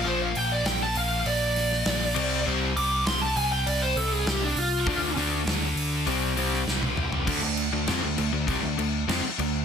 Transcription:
<<
  \new Staff \with { instrumentName = "Lead electric guitar" } { \time 4/4 \key d \minor \tempo 4 = 100 c''16 f''16 g''16 d''16 g''16 a''16 f''8 d''2 | r8 d'''8 c'''16 a''16 gis''16 g''16 d''16 c''16 a'16 gis'16 g'16 d'16 f'8~ | f'8 r2. r8 | r1 | }
  \new Staff \with { instrumentName = "Distorted electric guitar" } { \clef bass \time 4/4 \key d \minor <bes, f bes>8 r2. <c g c'>8 | <c g c'>8 r2. r8 | <d a d'>8 <d a d'>8 r4 <c g c'>8 <c g c'>8 r4 | <d a>16 <d a>8 <d a>16 <f c'>16 <d a>16 <d a>16 <d a>16 <c g>16 <d a>16 <d a>8 <f c'>16 r16 <d a>8 | }
  \new Staff \with { instrumentName = "Distorted electric guitar" } { \clef bass \time 4/4 \key d \minor <bes, f bes>2.~ <bes, f bes>8 <c g c'>8~ | <c g c'>2.~ <c g c'>8 r8 | <d a d'>2 <c g c'>2 | <d a>16 <d a>8 <d a>16 <f c'>16 <d a>16 <d a>16 <d a>16 <c g>16 <d a>16 <d a>8 <f c'>16 r16 <d a>8 | }
  \new Staff \with { instrumentName = "Overdriven electric guitar" } { \clef bass \time 4/4 \key d \minor <bes, f bes>8 r2. <c g c'>8 | <c g c'>8 r2. r8 | <d a d'>8 <d a d'>8 r4 <c g c'>8 <c g c'>8 r4 | <d a>16 <d a>8 <d a>16 <f c'>16 <d a>16 <d a>16 <d a>16 <c g>16 <d a>16 <d a>8 <f c'>16 r16 <d a>8 | }
  \new Staff \with { instrumentName = "Picked electric bass" } { \clef bass \time 4/4 \key d \minor bes,,8 bes,,8 bes,,8 bes,,8 bes,,4 bes,,8 c,8 | c,8 c,8 c,8 c,8 c,8 c,8 c,8 c,8 | d,8 d,8 d,8 d,8 c,4 c,8 c,8 | d,16 d,8 d,16 f,16 d,16 d,16 d,16 c,16 d,16 d,8 f,16 r16 d,8 | }
  \new DrumStaff \with { instrumentName = "Drums" } \drummode { \time 4/4 r8 hho8 <hho sn>8 hho8 hho8 <hho sn>16 sn16 <hho sn>8 cymc8 | r8 hho8 <hho sn>8 hho8 hho8 hho8 <hho sn>8 hho8 | bd8 hho8 <hho sn>8 hho8 hho8 hho16 sn16 sn16 tommh16 toml16 tomfh16 | <cymc bd>8 cymc8 <cymc sn>8 cymc8 <cymc bd>8 cymc8 <cymc sn>8 cymc8 | }
>>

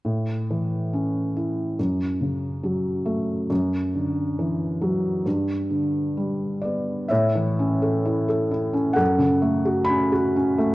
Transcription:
<<
  \new Staff \with { instrumentName = "Felt piano" } { \time 4/4 \key a \major \tempo 4 = 67 << { r1 | r2. r8 d''8 | e''2 fis''4 b''4 | } \\ { r1 | r1 | cis''2 a'2 | } >> }
  \new Staff \with { instrumentName = "Felt piano" } { \clef bass \time 4/4 \key a \major a,8 e8 cis'8 e'8 fis,8 cis8 fis8 a8 | fis,8 d8 e8 fis8 g,8 d8 g8 b8 | a,16 e16 cis'16 a'16 e'16 a'16 e'16 cis'16 fis,16 cis16 a16 fis'16 cis'16 fis'16 cis'16 a16 | }
>>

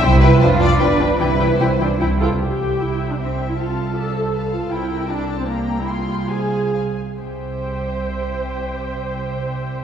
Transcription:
<<
  \new Staff \with { instrumentName = "Violin section" } { \time 3/4 \key c \major \tempo 4 = 149 g''8 g''8 a''8 a''8 g''8 g''8 | g''8 g''8 g''8 g''8 g''8 g''8 | g''2 e''4 | a''4 a''4 a''4 |
g''4 a''4 bes''4 | c'''4 aes''4 aes''8 r8 | g''2.~ | g''2. | }
  \new Staff \with { instrumentName = "Violin section" } { \time 3/4 \key c \major << { c''8 b'8 c''8 d''8 b'4 | b'4 c''4 r4 | e''2 g''4 | f''4 e''4 f''4 |
g''2 g''4~ | g''4 f''4 f''8 r8 | e''2.~ | e''2. | } \\ { r2. | r2. | c''2. | a'4 d''8 c''8 b'8 a'8 |
c''8 bes'8 a'4 g'4 | aes'8 aes'8 c''4 c''8 r8 | g'2.~ | g'2. | } >> }
  \new Staff \with { instrumentName = "Cello section" } { \time 3/4 \key c \major e'4 f'4 d'4 | e'4 e'8 d'8 e'8 f'8 | c,2.~ | c,2. |
c,2.~ | c,2~ c,8 r8 | c,2.~ | c,2. | }
  \new Staff \with { instrumentName = "Viola section" } { \time 3/4 \key c \major <g e'>8 <g e'>8 <f d'>8 <f d'>8 <f d'>8 <f d'>8 | <e e'>8 <e e'>8 <e e'>8 <e e'>8 <e e'>8 <e e' a'>8 | g'4 e'8. d'16 c'8. e'16 | f'4 a'4 r8 f'8 |
e'4 d'8. c'16 bes8. e'16 | f'4 aes'4 r4 | c''2.~ | c''2. | }
  \new Staff \with { instrumentName = "Double bass section" } { \clef bass \time 3/4 \key c \major c,4 f,,4 g,,4 | c,4 c,4 c,4 | c,2.~ | c,2. |
c,2.~ | c,2~ c,8 r8 | c,2.~ | c,2. | }
>>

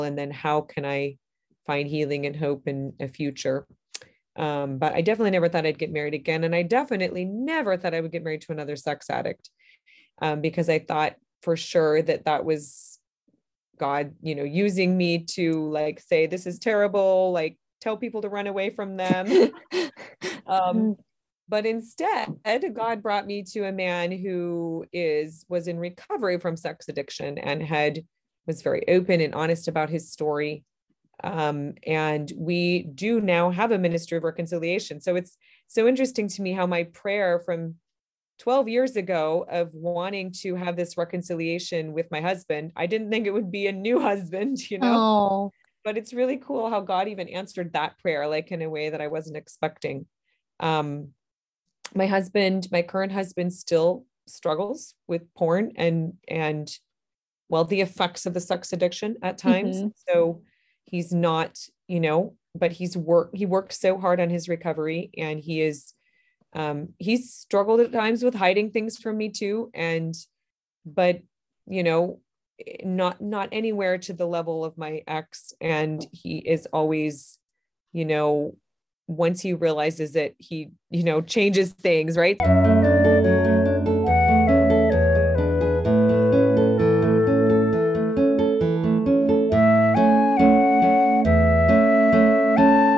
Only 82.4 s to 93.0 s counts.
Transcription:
<<
  \new Staff \with { instrumentName = "Flute" } { \time 4/4 \key a \major \tempo 4 = 68 e''8 d''8 cis''8 r8 fis''8 e''8 cis''8 b'8 | b'4 a'2 r4 | e''8 gis''8 fis''4 e''4. a''8 | }
  \new Staff \with { instrumentName = "Nylon-string guitar" } { \time 4/4 \key a \major fis,16 a16 d'16 a'16 fis16 a16 d'16 a'16 e,16 a16 cis'16 a'16 e,16 gis16 d'16 gis'16 | a,16 a16 cis'16 a'16 e16 a16 cis'16 a'16 e16 a16 cis'16 a'16 e16 a16 cis'16 a'16 | a,8 <a cis'>8 <a cis'>8 <a cis'>8 e,8 <a cis'>8 <a cis'>8 <a cis'>8 | }
>>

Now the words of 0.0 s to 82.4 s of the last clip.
And then how can I find healing and hope in a future? Um, but I definitely never thought I'd get married again. And I definitely never thought I would get married to another sex addict um, because I thought for sure that that was God, you know, using me to like say, this is terrible, like tell people to run away from them. um, mm. but instead, God brought me to a man who is was in recovery from sex addiction and had was very open and honest about his story. Um, and we do now have a ministry of reconciliation. So it's so interesting to me how my prayer from 12 years ago of wanting to have this reconciliation with my husband. I didn't think it would be a new husband, you know. Oh. But it's really cool how God even answered that prayer like in a way that I wasn't expecting. Um my husband, my current husband still struggles with porn and and well the effects of the sex addiction at times. Mm-hmm. So he's not, you know, but he's work he worked so hard on his recovery and he is um he's struggled at times with hiding things from me too and but you know not not anywhere to the level of my ex and he is always you know once he realizes it he you know changes things right?